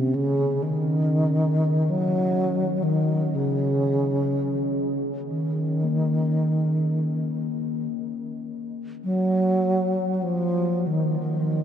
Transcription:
0.00 0.16 C3 medium
0.00 0.15 A#3 soft
0.00 6.26 C#4 soft
0.14 0.64 C#3 medium
0.63 1.91 D#3 medium
1.89 2.84 F#3 medium
2.83 3.37 D#3 medium
3.35 5.03 C#3 medium
5.29 7.85 D#3 medium
5.84 11.65 A#3 soft
9.04 10.14 F#3 medium
10.14 10.24 F#3 medium
10.22 10.88 F3 medium
10.87 11.19 D#3 medium
11.20 11.65 D#3 medium

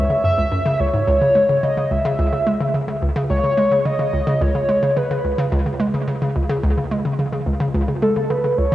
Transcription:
0.00 0.24 E5 loud
0.10 0.15 C#3 medium
0.24 0.31 F#2 medium
0.24 0.81 E5 loud
0.38 0.45 C#2 medium
0.52 0.59 F#2 medium
0.66 0.77 C#3 loud
0.80 0.87 C#2 medium
0.80 1.07 C#5 loud
0.94 1.01 G#2 medium
1.08 1.19 C#2 loud
1.08 1.65 C#5 loud
1.21 1.26 C#3 medium
1.35 1.46 G#3 medium
1.49 1.60 C#3 medium
1.63 1.68 C#3 medium
1.63 1.93 D#5 loud
1.77 1.85 C#3 medium
1.91 1.98 C#2 medium
1.91 3.02 E5 loud
2.05 2.12 C#3 loud
2.19 2.30 C#2 loud
2.33 2.37 C#3 medium
2.47 2.58 G#3 medium
2.60 2.71 C#3 medium
2.74 2.79 C#3 medium
2.88 2.96 C#3 medium
3.02 3.09 C#2 medium
3.16 3.23 C#3 loud
3.30 3.41 C#2 loud
3.30 3.87 C#5 loud
3.44 3.48 C#3 medium
3.57 3.69 G#3 medium
3.72 3.83 C#3 medium
3.85 3.90 C#3 medium
3.85 4.43 D#5 loud
3.99 4.07 C#3 medium
4.13 4.21 C#2 medium
4.27 4.34 C#3 loud
4.41 4.52 C#2 loud
4.41 4.98 C#5 loud
4.55 4.59 C#3 medium
4.69 4.80 G#3 medium
4.83 4.94 C#3 medium
4.97 5.01 C#3 medium
4.97 5.38 B4 medium
5.11 5.18 C#3 medium
5.24 5.32 C#2 medium
5.38 5.46 C#3 loud
5.52 5.63 C#2 loud
5.66 5.70 C#3 medium
5.80 5.91 G#3 medium
5.94 6.05 C#3 medium
6.08 6.12 C#3 medium
6.22 6.29 C#3 medium
6.36 6.43 C#2 medium
6.49 6.57 C#3 loud
6.63 6.74 C#2 loud
6.77 6.82 C#3 medium
6.91 7.02 G#3 medium
7.05 7.16 C#3 medium
7.19 7.23 C#3 medium
7.32 7.40 C#3 medium
7.46 7.54 C#2 medium
7.60 7.68 C#3 loud
7.74 7.85 C#2 loud
7.88 7.93 C#3 medium
8.02 8.13 G#3 medium
8.02 8.31 A4 medium
8.16 8.27 C#3 medium
8.30 8.34 C#3 medium
8.30 8.59 B4 medium
8.44 8.51 C#3 medium
8.58 8.65 C#2 medium
8.58 8.75 C#5 loud

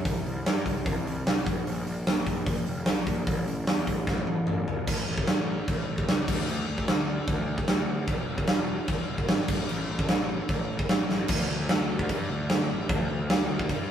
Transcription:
0.05 0.23 C2 medium
0.05 kick loud
0.05 open hi-hat medium
0.25 0.42 C2 medium
0.25 open hi-hat medium
0.46 0.63 G2 medium
0.46 snare loud
0.46 open hi-hat medium
0.66 0.83 C2 medium
0.66 kick medium
0.66 open hi-hat medium
0.86 1.03 C2 medium
0.86 kick loud
0.86 open hi-hat medium
1.05 1.22 C2 medium
1.05 open hi-hat medium
1.26 1.43 C2 medium
1.26 snare loud
1.26 open hi-hat medium
1.46 1.63 A#1 medium
1.46 kick loud
1.46 open hi-hat medium
1.67 1.84 A#1 medium
1.67 open hi-hat medium
1.86 2.03 A#1 medium
1.86 open hi-hat medium
2.07 2.24 A#1 loud
2.07 snare loud
2.07 open hi-hat medium
2.26 2.44 A#1 medium
2.26 kick medium
2.26 open hi-hat medium
2.46 2.64 A#1 medium
2.46 kick loud
2.46 open hi-hat medium
2.66 2.84 F1 medium
2.66 open hi-hat medium
2.86 3.04 A#1 loud
2.86 snare loud
2.86 open hi-hat medium
3.07 3.24 A#1 medium
3.07 kick medium
3.07 open hi-hat medium
3.27 3.44 A1 medium
3.27 kick loud
3.27 open hi-hat medium
3.47 3.64 A1 medium
3.47 open hi-hat medium
3.67 3.85 E2 loud
3.67 snare loud
3.67 open hi-hat medium
3.87 4.05 A1 medium
3.87 kick medium
3.87 open hi-hat medium
4.07 4.24 A1 medium
4.07 kick loud
4.07 snare medium
4.27 4.45 A1 medium
4.27 high tom medium
4.47 4.65 A1 medium
4.47 mid tom medium
4.68 4.85 E1 medium
4.68 floor tom medium
4.87 5.03 A1 medium
4.87 kick loud
4.87 crash loud
4.87 crash medium
5.08 5.23 A1 medium
5.18 kick medium
5.27 5.58 A1 medium
5.27 snare loud
5.27 crash medium
5.68 5.83 A1 medium
5.68 kick loud
5.68 crash medium
5.88 6.03 A1 medium
5.98 kick medium
6.08 6.23 C#2 medium
6.08 snare loud
6.08 crash medium
6.28 6.43 D2 medium
6.28 kick loud
6.28 crash loud
6.48 6.63 D2 medium
6.48 crash medium
6.69 6.84 D2 medium
6.78 kick medium
6.88 7.19 D2 loud
6.88 snare loud
6.88 crash medium
7.27 7.58 D2 medium
7.27 kick loud
7.27 crash medium
7.58 kick medium
7.68 7.84 D2 loud
7.68 snare loud
7.68 crash medium
7.88 8.04 D2 loud
8.07 8.23 E1 loud
8.07 kick loud
8.07 crash medium
8.29 8.44 E1 loud
8.38 kick medium
8.47 8.79 E1 loud
8.47 snare loud
8.47 crash medium
8.88 9.04 E1 medium
8.88 kick loud
8.88 crash medium
9.10 9.25 E1 medium
9.18 kick medium
9.28 9.45 G#1 loud
9.28 snare loud
9.28 crash medium
9.48 9.64 A1 loud
9.48 kick loud
9.48 crash loud
9.69 9.85 A1 loud
9.69 crash medium
9.90 10.05 A1 medium
9.99 kick loud
10.08 10.40 A1 loud
10.08 snare loud
10.08 crash medium
10.49 10.79 A1 medium
10.49 kick loud
10.49 crash medium
10.79 kick medium
10.89 11.05 A1 loud
10.89 snare loud
10.89 crash medium
11.09 11.25 A1 loud
11.09 snare medium
11.28 11.48 D2 medium
11.28 kick loud
11.28 crash loud
11.28 crash medium
11.50 11.68 D2 medium
11.69 11.89 D2 loud
11.69 snare loud
11.69 crash medium
11.90 12.09 D2 medium
11.99 kick medium
12.09 12.29 G2 medium
12.09 kick medium
12.09 crash medium
12.30 12.49 D2 medium
12.49 12.69 D2 medium
12.49 snare loud
12.49 crash medium
12.71 12.89 A1 medium
12.89 13.08 D2 loud
12.89 kick loud
12.89 crash medium
13.10 13.29 D2 loud
13.30 13.49 D2 loud
13.30 snare loud
13.30 crash medium
13.50 13.69 D2 medium
13.59 kick medium
13.69 13.89 G2 loud
13.69 kick loud
13.69 crash medium

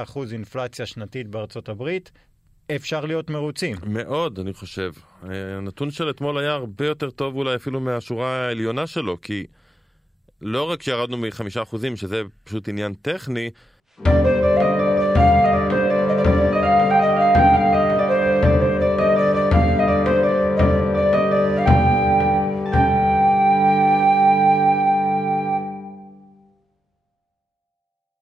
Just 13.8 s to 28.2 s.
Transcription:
14.02 18.43 G2 medium
14.02 18.43 D3 medium
14.02 14.42 D5 medium
14.02 14.23 D5 medium
14.02 frame drum medium
14.23 15.71 C5 medium
14.23 14.41 C5 medium
14.23 frame drum soft
14.43 14.68 D5 medium
14.43 14.58 D5 medium
14.57 14.64 F5 medium
14.57 frame drum medium
14.62 14.85 D#5 medium
14.62 14.81 D#5 medium
14.79 14.97 D5 medium
14.79 14.98 D5 medium
14.97 15.50 D5 medium
14.97 15.16 D5 medium
14.97 frame drum soft
15.15 16.62 F5 medium
15.15 15.47 F5 medium
15.15 frame drum medium
15.34 frame drum soft
15.44 15.59 D#5 medium
15.44 15.54 D#5 medium
15.53 15.90 D5 medium
15.53 15.70 D5 medium
15.70 15.92 C5 medium
15.70 17.70 C5 medium
15.70 frame drum medium
15.90 16.18 D5 medium
15.90 16.08 D5 medium
16.06 16.13 D#5 medium
16.06 frame drum soft
16.17 16.24 D5 medium
16.17 16.26 D5 medium
16.25 16.57 D5 medium
16.25 16.59 D5 medium
16.25 frame drum medium
16.43 frame drum soft
16.53 16.99 D#5 medium
16.53 16.62 D#5 medium
16.63 17.16 F5 medium
16.63 16.92 F5 medium
16.80 frame drum medium
16.90 17.34 G5 medium
16.90 16.99 G5 medium
16.99 17.72 D#5 medium
16.99 17.17 D#5 medium
17.16 17.53 F5 medium
17.16 17.40 F5 medium
17.16 frame drum soft
17.35 18.90 G5 medium
17.35 frame drum medium
17.39 17.58 G5 medium
17.53 19.20 F5 medium
17.53 17.76 F5 medium
17.53 frame drum soft
17.72 18.05 D#5 medium
17.72 18.01 D#5 medium
17.72 frame drum soft
17.90 frame drum soft
17.99 18.21 D5 medium
17.99 18.08 D5 medium
18.08 18.28 C5 medium
18.08 18.45 C5 medium
18.22 18.45 D5 soft
18.22 frame drum soft
18.28 20.06 C5 medium
18.43 22.71 G2 medium
18.43 22.71 D3 medium
18.43 18.63 D5 medium
18.43 18.81 D5 medium
18.43 frame drum medium
18.62 18.79 C5 medium
18.62 frame drum soft
18.80 18.97 D5 medium
18.80 19.04 D5 medium
18.98 19.22 D#5 medium
18.98 19.15 D#5 medium
18.98 frame drum medium
19.16 19.34 D5 medium
19.34 19.85 D5 medium
19.34 19.52 D5 medium
19.34 frame drum soft
19.51 21.19 F5 medium
19.51 19.81 F5 medium
19.51 frame drum medium
19.70 frame drum soft
19.79 19.87 D#5 medium
19.79 19.94 D#5 medium
19.88 20.23 D5 medium
19.88 20.05 D5 medium
20.05 20.23 C5 medium
20.05 22.04 C5 medium
20.05 frame drum medium
20.23 20.59 D5 medium
20.23 20.49 D5 medium
20.43 frame drum soft
20.56 20.94 D5 medium
20.56 20.64 D#5 medium
20.56 frame drum medium
20.63 20.79 D5 medium
20.78 frame drum soft
20.94 21.20 D5 medium
20.94 21.16 D5 medium
21.13 21.37 D#5 medium
21.13 21.34 D#5 medium
21.13 frame drum medium
21.31 23.16 D5 medium
21.31 21.60 D5 medium
21.50 frame drum soft
21.57 23.23 F5 medium
21.57 21.68 F5 medium
21.66 22.72 G5 medium
21.66 22.37 G5 medium
21.66 frame drum medium
21.86 frame drum soft
22.20 frame drum medium
22.56 frame drum soft
22.66 24.10 A5 medium
22.71 25.59 G2 medium
22.71 25.59 D3 medium
22.71 26.26 G5 medium
22.71 25.57 G5 medium
22.71 frame drum medium

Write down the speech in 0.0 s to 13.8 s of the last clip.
אחוז אינפלציה שנתית בארצות הברית. אפשר להיות מרוצים. מאוד, אני חושב. אה, הנתון של אתמול היה הרבה יותר טוב אולי אפילו מהשורה העליונה שלו, כי לא רק שירדנו מחמישה אחוזים, שזה פשוט עניין טכני,